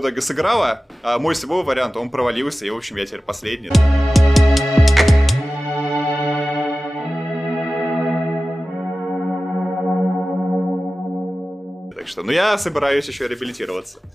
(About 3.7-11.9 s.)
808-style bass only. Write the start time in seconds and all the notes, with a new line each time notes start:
3.75 C#2
4.05 B1
4.16 C#2
4.36 C#2
4.77 C#2
4.98 E2
5.08 C#2
5.29 C#3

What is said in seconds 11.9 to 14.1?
так что, ну, я собираюсь еще реабилитироваться.